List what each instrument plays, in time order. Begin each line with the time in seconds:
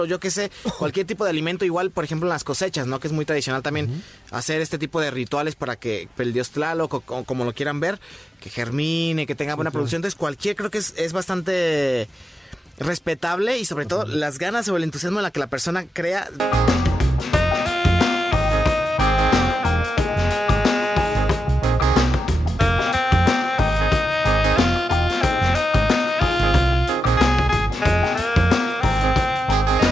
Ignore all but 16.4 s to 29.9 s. Already playing: tenor saxophone G#3
16.52 fingered electric bass A#1, horn section D#3 C4 G#4, clean electric guitar G#3 D#4 G4, closed hi-hat
16.66 fingered electric bass F1, clean electric guitar G#3 D#4 G4, snare, closed hi-hat
16.85 kick, closed hi-hat
17.00 fingered electric bass C2, muted clean electric guitar stroke, kick, closed hi-hat
17.18 muted clean electric guitar stroke, snare, closed hi-hat
17.33 fingered electric bass F1, tenor saxophone D#4, muted clean electric guitar stroke, kick, closed hi-hat
17.51 clean electric guitar G#3 D#4 G4, snare
17.65 tenor saxophone F4, muted clean electric guitar stroke, muted fingered electric bass stroke, closed hi-hat
17.84 fingered electric bass F2, muted clean electric guitar stroke, kick, closed hi-hat
17.99 clean electric guitar G#3 D#4 G4, snare, closed hi-hat
18.31 fingered electric bass G#1, clean electric guitar G#3 D#4 G4, tenor saxophone D#4, kick, open hi-hat
18.51 horn section D#3 C4 G#4, muted clean electric guitar stroke, closed hi-hat
18.65 muted clean electric guitar stroke, kick, closed hi-hat
18.85 closed hi-hat
18.98 fingered electric bass G#1, horn section D#3 C4 G#4, clean electric guitar G#3 D#4 G4, tenor saxophone C4, closed hi-hat
19.16 horn section D#3 C4 G#4, muted clean electric guitar stroke, closed hi-hat
19.31 fingered electric bass F1, muted clean electric guitar stroke, snare, closed hi-hat
19.50 muted clean electric guitar stroke, closed hi-hat
19.64 fingered electric bass E1, clean electric guitar G#3 D#4 G4, tenor saxophone A#3, closed hi-hat
19.83 muted clean electric guitar stroke, closed hi-hat
19.97 clean electric guitar G#3 D#4 G4, tenor saxophone G#3, kick, closed hi-hat
20.16 fingered electric bass F1, muted clean electric guitar stroke, snare, closed hi-hat
20.30 muted clean electric guitar stroke, closed hi-hat
20.48 fingered electric bass G#1, clean electric guitar G#3 D#4 G4, kick, closed hi-hat
20.64 muted clean electric guitar stroke, snare, closed hi-hat
20.82 muted clean electric guitar stroke, closed hi-hat
20.95 clean electric guitar G#3 D#4 G#4, muted fingered electric bass stroke, kick, open hi-hat
21.14 fingered electric bass G#1, horn section D#3 C4 G#4, closed hi-hat
21.28 muted clean electric guitar stroke, kick, closed hi-hat
21.47 fingered electric bass C2, muted clean electric guitar stroke, closed hi-hat
21.62 fingered electric bass A#1, horn section D#3 C4 G#4, closed hi-hat
21.80 fingered electric bass C2, horn section D#3 C4 G#4, clean electric guitar G#3 D#4 G4, closed hi-hat
21.95 fingered electric bass C2, clean electric guitar G#3 D#4 G4, snare, closed hi-hat
22.14 kick, closed hi-hat
22.28 fingered electric bass D#1, kick, closed hi-hat
22.46 fingered electric bass E1, muted clean electric guitar stroke, closed hi-hat
22.60 fingered electric bass F1, tenor saxophone A#3, muted clean electric guitar stroke, kick, closed hi-hat
22.79 clean electric guitar G#3 D#4 G4, snare, closed hi-hat
22.92 tenor saxophone C4, muted fingered electric bass stroke, closed hi-hat
23.11 fingered electric bass F2, muted clean electric guitar stroke, kick, closed hi-hat
23.25 clean electric guitar G#3 D#4 G4, snare, closed hi-hat
23.44 muted clean electric guitar stroke
23.58 fingered electric bass G#1, clean electric guitar G#3 D#4 G4, tenor saxophone D#4, kick, open hi-hat
23.76 horn section D#3 C4 G#4, muted clean electric guitar stroke, closed hi-hat
23.92 muted clean electric guitar stroke, kick, closed hi-hat
24.11 closed hi-hat
24.24 fingered electric bass G#1, horn section D#3 C4 G#4, clean electric guitar G#3 D#4 G4, closed hi-hat
24.43 horn section D#3 C4 G#4, muted clean electric guitar stroke, closed hi-hat
24.57 fingered electric bass F1, tenor saxophone F4, muted clean electric guitar stroke, snare, closed hi-hat
24.76 muted clean electric guitar stroke, closed hi-hat
24.89 fingered electric bass E1, clean electric guitar G#3 D#4 G4, tenor saxophone F4, closed hi-hat
25.09 muted clean electric guitar stroke, snare, closed hi-hat
25.22 clean electric guitar G#3 D#4 G4, tenor saxophone C4, kick, closed hi-hat
25.41 fingered electric bass F1, muted clean electric guitar stroke, snare, closed hi-hat
25.55 tenor saxophone D#4, muted clean electric guitar stroke, closed hi-hat
25.73 fingered electric bass G#1, clean electric guitar G#3 D#4 G4, kick, closed hi-hat
25.89 snare, closed hi-hat
26.07 muted clean electric guitar stroke, closed hi-hat
26.20 clean electric guitar G#3 D#4 G#4, tenor saxophone F4, muted fingered electric bass stroke, kick, open hi-hat
26.39 fingered electric bass G#1, horn section D#3 C4 G#4, closed hi-hat
26.54 fingered electric bass C2, muted clean electric guitar stroke, kick, closed hi-hat
26.72 muted clean electric guitar stroke
26.87 horn section D#3 C4 G#4, closed hi-hat
27.04 fingered electric bass A#1, horn section D#3 C4 G#4, clean electric guitar G#3 D#4 G4, closed hi-hat
27.17 fingered electric bass C2, clean electric guitar G#3 D#4, tenor saxophone G#4, snare, closed hi-hat
27.38 kick, closed hi-hat
27.49 fingered electric bass G#1, tenor saxophone G#4, muted clean electric guitar stroke, kick, closed hi-hat
27.70 muted clean electric guitar stroke, snare, closed hi-hat
27.82 fingered electric bass F1, tenor saxophone G#3, muted clean electric guitar stroke, kick, closed hi-hat
28.03 clean electric guitar G#3 D#4 G4, snare, closed hi-hat
28.15 tenor saxophone A#3, muted fingered electric bass stroke, closed hi-hat
28.36 fingered electric bass F2, muted clean electric guitar stroke, kick, closed hi-hat
28.51 clean electric guitar G#3 D#4 G4, snare, closed hi-hat
28.69 muted clean electric guitar stroke, closed hi-hat
28.81 fingered electric bass G#1, clean electric guitar G#3 D#4 G4, tenor saxophone C4, kick, open hi-hat
29.01 horn section D#3 C4 G#4, muted clean electric guitar stroke, closed hi-hat
29.16 muted clean electric guitar stroke, kick, closed hi-hat
29.35 closed hi-hat
29.48 fingered electric bass G#1, horn section D#3 C4 G#4, clean electric guitar G#3 D#4 G4, closed hi-hat
29.67 horn section D#3 C4 G#4, muted clean electric guitar stroke, closed hi-hat
29.79 fingered electric bass F1, tenor saxophone D#4, muted clean electric guitar stroke, snare, closed hi-hat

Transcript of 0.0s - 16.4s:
yo qué sé, cualquier tipo de alimento, igual, por ejemplo, en las cosechas, ¿no? Que es muy tradicional también hacer este tipo de rituales para que el dios Tlaloc o, o como lo quieran ver, que germine, que tenga buena producción. Entonces, cualquier creo que es, es bastante respetable y sobre todo las ganas o el entusiasmo en la que la persona crea,